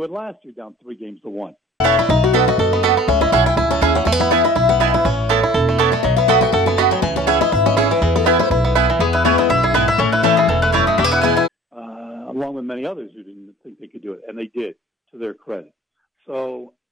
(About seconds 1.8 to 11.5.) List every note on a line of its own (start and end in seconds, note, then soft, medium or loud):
1.80 1.96 E1 medium
1.80 1.94 B3 medium
1.80 1.98 E4 medium
1.80 1.96 A4 medium
1.84 2.10 C#4 medium
1.84 1.94 E4 loud
1.84 1.95 C#5 loud
1.84 1.98 E5 loud
1.84 1.95 A5 loud
1.99 2.09 E4 medium
1.99 2.09 D5 loud
2.09 2.45 B1 loud
2.09 2.45 D#4 medium
2.09 2.23 D#5 loud
2.24 2.34 F#4 medium
2.24 2.47 F#4 medium
2.33 2.44 B3 medium
2.33 2.44 F#4 loud
2.33 2.58 A4 medium
2.33 2.47 B4 loud
2.33 2.44 D#5 medium
2.33 2.44 B5 loud
2.48 2.82 F#4 medium
2.48 2.58 D#5 loud
2.58 2.94 F#1 medium
2.58 2.82 A4 medium
2.58 2.82 D#5 medium
2.73 2.96 B3 medium
2.83 2.93 B3 medium
2.83 2.93 F#4 medium
2.83 3.08 A4 medium
2.83 2.94 D#5 medium
2.83 2.94 B5 loud
2.97 3.08 B3 medium
3.08 3.26 C#2 loud
3.08 3.44 C#4 medium
3.08 3.21 E5 medium
3.21 3.32 E4 medium
3.21 3.32 D#5 loud
3.32 3.53 B1 medium
3.32 3.42 C#4 medium
3.32 3.46 E4 medium
3.32 3.43 G#4 medium
3.32 3.43 E5 medium
3.32 3.46 F#5 loud
3.32 3.43 G#5 loud
3.46 3.57 E4 medium
3.46 3.57 G5 loud
3.56 3.78 C#2 medium
3.56 3.82 E4 medium
3.56 3.70 G#5 loud
3.70 3.95 C#4 medium
3.70 3.81 A5 loud
3.81 4.03 D#2 medium
3.81 3.92 C#4 medium
3.81 4.07 E4 medium
3.81 3.92 G#4 loud
3.81 3.92 E5 loud
3.81 3.95 G#5 loud
3.81 3.92 G#5 loud
3.95 4.06 C#4 medium
3.95 4.05 F#5 loud
4.05 4.42 E2 loud
4.05 4.12 A3 medium
4.05 4.19 G#5 loud
4.12 4.31 B3 medium
4.20 4.31 E4 medium
4.20 4.31 F#5 loud
4.31 4.41 B3 medium
4.31 4.41 E4 medium
4.31 4.44 E4 medium
4.31 4.42 B4 loud
4.31 4.44 E5 medium
4.31 4.42 G#5 medium
4.44 4.55 E4 medium
4.44 4.55 D#5 loud
4.55 4.92 B1 medium
4.55 4.79 E4 medium
4.55 4.69 E5 medium
4.69 5.08 B3 medium
4.69 4.80 F#5 loud
4.80 4.90 B3 medium
4.80 4.91 E4 medium
4.80 4.93 E4 medium
4.80 4.91 B4 medium
4.80 4.94 D#5 medium
4.80 4.91 G#5 loud
4.94 5.05 E4 medium
4.94 5.05 B4 medium
5.05 5.41 A1 loud
5.05 5.41 C#4 medium
5.05 5.51 C#5 medium
5.29 5.40 B3 medium
5.29 5.40 E4 medium
5.29 5.53 A4 medium
5.29 5.40 C#5 loud
5.29 5.40 A5 loud
5.43 5.77 E4 medium
5.54 5.90 E1 medium
5.54 5.78 A4 medium
5.69 5.92 A3 medium
5.78 5.89 B3 medium
5.78 5.89 E4 medium
5.78 6.04 A4 medium
5.78 5.89 C#5 loud
5.78 5.89 A5 medium
5.92 6.04 A3 medium
5.92 6.02 D5 loud
6.03 6.40 B1 medium
6.03 6.40 F#3 medium
6.03 6.16 D#5 medium
6.16 6.51 B3 medium
6.16 6.28 E5 loud
6.28 6.38 B3 medium
6.28 6.39 F#4 loud
6.28 6.52 A4 medium
6.28 6.39 D#5 loud
6.28 6.40 F#5 loud
6.28 6.39 B5 loud
6.41 6.76 F#4 medium
6.41 6.52 G5 loud
6.52 6.89 F#1 medium
6.52 6.89 A4 medium
6.52 6.66 F#5 medium
6.66 7.01 B3 medium
6.66 6.77 G#5 loud
6.77 6.88 B3 medium
6.77 7.03 F#4 medium
6.77 6.88 F#4 loud
6.77 6.88 D#5 loud
6.77 6.91 A5 loud
6.77 6.88 B5 loud
6.91 7.02 F#3 medium
6.91 7.02 G5 loud
7.02 7.38 C#2 loud
7.02 7.91 E3 medium
7.02 7.16 G#5 loud
7.16 7.50 C#4 medium
7.16 7.27 A5 loud
7.27 7.37 C#4 medium
7.27 7.41 E4 medium
7.27 7.37 G#4 medium
7.27 7.37 E5 loud
7.27 7.40 F#5 loud
7.27 7.38 G#5 loud
7.41 7.52 E4 medium
7.41 7.52 D#5 loud
7.52 7.88 G#1 medium
7.52 7.76 E4 medium
7.52 7.66 E5 loud
7.66 7.99 C#4 medium
7.66 7.77 D#5 loud
7.77 7.87 C#4 medium
7.77 8.26 E4 medium
7.77 7.87 G#4 loud
7.77 7.90 C#5 loud
7.77 7.87 E5 loud
7.77 7.87 G#5 loud
7.91 8.02 E3 medium
7.91 8.02 B4 medium
8.02 8.37 E2 loud
8.02 8.37 E3 medium
8.02 8.15 G#4 medium
8.16 8.49 B3 medium
8.16 8.27 A4 loud
8.26 8.36 B3 loud
8.26 8.39 E4 medium
8.26 8.36 E4 loud
8.26 8.36 B4 loud
8.26 8.40 B4 medium
8.26 8.37 G#5 loud
8.39 8.50 E4 medium
8.39 8.50 C5 loud
8.50 8.86 B1 medium
8.50 8.74 E4 medium
8.50 8.92 B4 medium
8.65 8.98 B3 medium
8.75 8.85 B3 loud
8.75 9.00 E4 medium
8.75 8.86 E4 loud
8.75 8.86 B4 loud
8.75 8.86 G#5 loud
8.90 9.01 E3 medium
8.99 9.36 E2 medium
8.99 9.48 E2 medium
8.99 9.36 B3 medium
8.99 9.98 G#4 medium
9.13 9.25 E4 medium
9.13 9.24 B4 medium
9.25 9.48 E3 medium
9.25 9.49 G#3 medium
9.25 9.35 B3 medium
9.25 9.49 B3 loud
9.25 9.39 E4 medium
9.25 9.35 E4 medium
9.25 9.49 E4 medium
9.25 9.35 B4 medium
9.25 9.38 C#5 medium
9.25 9.36 G#5 medium
9.38 9.50 E4 medium
9.38 9.49 D#5 medium
9.49 9.85 B1 medium
9.49 9.74 F#2 medium
9.49 9.64 E4 medium
9.49 9.63 E5 loud
9.63 9.75 E4 medium
9.63 9.74 G#4 medium
9.74 9.98 G#2 medium
9.74 9.84 B3 medium
9.74 9.84 E4 medium
9.74 9.87 E4 medium
9.74 9.88 B4 medium
9.74 9.85 B4 loud
9.74 9.85 G#5 loud
9.88 9.99 E4 medium
9.88 9.99 E5 loud
9.98 10.35 A1 medium
9.98 10.47 A2 medium
9.98 10.23 C#4 medium
9.98 10.98 A4 medium
9.98 10.12 C#5 medium
10.12 10.38 E4 medium
10.12 10.23 B4 medium
10.23 10.47 E3 medium
10.23 10.34 A3 medium
10.23 10.48 A3 medium
10.23 10.48 C#4 medium
10.23 10.60 C#4 medium
10.23 10.34 E4 medium
10.23 10.48 E4 medium
10.23 10.37 A4 medium
10.23 10.34 C#5 loud
10.23 10.34 A5 medium
10.37 10.72 E4 medium
10.37 10.48 G#4 medium
10.48 10.84 E1 medium
10.48 10.72 G#2 medium
10.48 10.85 E3 medium
10.48 10.62 A4 medium
10.62 10.87 A3 medium
10.62 10.72 B4 loud
10.72 10.97 F#2 medium
10.72 10.83 A3 medium
10.72 10.84 E4 medium
10.72 10.99 E4 medium
10.72 10.86 C#5 medium
10.72 10.84 C#5 loud
10.72 10.84 A5 loud
10.87 10.98 A3 medium
10.87 10.98 D#5 medium
10.98 11.34 E1 medium
10.98 11.46 E2 medium
10.98 11.04 A3 medium
10.98 11.48 G#4 medium
10.98 11.11 E5 medium
11.04 11.22 B3 medium
11.11 11.36 E4 medium
11.11 11.21 F#5 medium
11.21 11.47 E3 medium
11.21 11.47 G#3 medium
11.21 11.33 B3 medium
11.21 11.48 B3 medium
11.21 11.47 B3 medium
11.21 11.33 E4 medium
11.21 11.47 E4 loud
11.21 11.34 B4 medium
11.21 11.35 G#5 medium
11.21 11.34 G#5 medium
11.37 11.48 E4 medium
11.37 11.48 G#5 medium